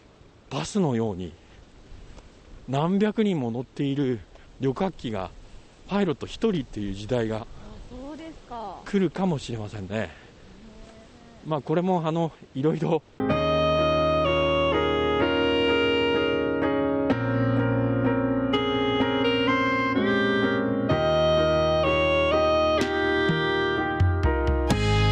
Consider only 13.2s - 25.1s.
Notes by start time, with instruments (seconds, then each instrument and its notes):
Already playing: grand piano G4
13.29 grand piano D#2 D#3 C#4 D#4 G#4, alto saxophone D#5
13.77 grand piano C#4 D#4 F4
14.25 grand piano C#4 D#4 F4, alto saxophone C#5
14.72 grand piano C#4 D#4 A#4, alto saxophone G#4
15.20 grand piano C#4 D#4 F4, alto saxophone A#4
15.67 grand piano C#4 D#4 G#4
16.14 grand piano C#4 D#4 G#4
16.62 grand piano C#4 D#4 G#4
17.10 grand piano A#1 A#2 C4 C#4 A#4
17.57 grand piano C4 C#4 A#4
18.04 grand piano C4 C#4 A#4
18.53 grand piano C4 C#4 A#4, alto saxophone G#4
19.00 grand piano C4 C#4 A#4
19.24 alto saxophone A#4
19.47 grand piano C4 C#4 A#4, alto saxophone C5
19.95 grand piano G#3 C4 C#4, alto saxophone G4
20.42 grand piano C4 C#4 A#4
20.89 grand piano D#2 D#3 D#4 F4 G4, alto saxophone D#5
21.37 grand piano D#4 F4 A#4
21.83 grand piano D#4 F4 G4, alto saxophone C#5
22.31 grand piano D#4 F4 G4, alto saxophone D#5
22.78 grand piano D#4 F4 G4, alto saxophone G4, snare
23.28 grand piano D#4 F4 A#4, high tom
23.76 grand piano D#4 F4 G4
24.00 mid tom
24.23 grand piano D#4 F4 A#4, floor tom
24.47 floor tom
24.70 fingered electric bass G#1, grand piano G#2 C4 D#4 G#4, ambient pad C3 C4 D#4, alto saxophone G#4, violin section G#5, kick, crash, ride